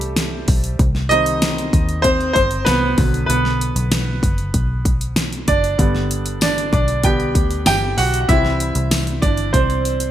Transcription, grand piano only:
Already playing: E3 G3 A3 C4 G4 A4 C5
1.09 D#3 G3 C4 D#4 D#5
2.02 C4 C5
2.33 C4 C5
2.65 B3 B4
2.98 D3 F#3 B3
3.26 B3 B4
5.48 D4 D5
5.78 D3 G3 B3
6.42 D4 D5
6.73 D4 D5
7.04 D3 G3 B3 G4 G5
7.67 G4 G5
7.98 F#4 F#5
8.21 F#5
8.28 E3 G3 C4 E4 E5
9.22 D4 D5
9.53 C4 C5

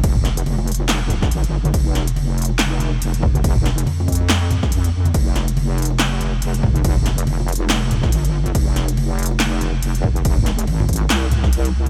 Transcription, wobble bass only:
Already playing: F1
0.46 F1
1.31 G1
1.74 F1
3.02 F1
3.87 F2
4.72 F2
5.14 F1
6.42 F1
7.27 F1
7.86 E1
8.12 G1
8.55 F1
9.82 F1
10.68 G#1
11.10 C2
11.74 C2

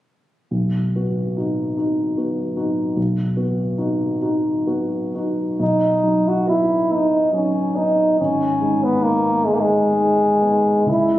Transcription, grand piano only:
0.51 B1
0.96 B3 F#4
1.37 D#4 F#4
1.77 D#4 F#4
2.17 B3 F#4
2.57 D#4 F#4
2.97 B1
3.37 B3 F#4
3.78 D#4 F#4
4.22 D#4 F#4
4.67 B3 F#4
5.15 D#4 F#4
5.59 B1
6.03 F#3 D#4
6.46 B3 D#4
6.90 B3 D#4
7.32 F#3 D#4
7.75 B3 D#4
8.20 G#1
8.61 G#3 D#4
9.01 B3 D#4
9.45 B3 D#4
9.92 G#3 D#4
10.41 B3 D#4
10.86 C#2

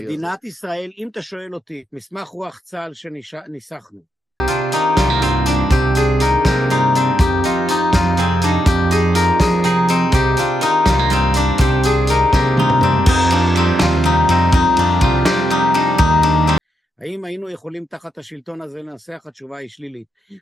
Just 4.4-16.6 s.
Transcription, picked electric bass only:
4.97 C2
5.70 C2
6.45 C3
7.19 F2
7.93 F2
8.66 F2
9.40 F3
10.13 C2
10.86 C2
11.59 C2
12.33 C3
13.06 F2
13.81 D#2
14.29 F2
14.52 F2
14.78 F2
15.02 C2
15.99 D#2

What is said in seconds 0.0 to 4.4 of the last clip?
מה, מדינת ישראל, אם אתה שואל אותי, מסמך רוח צה"ל שניסחנו,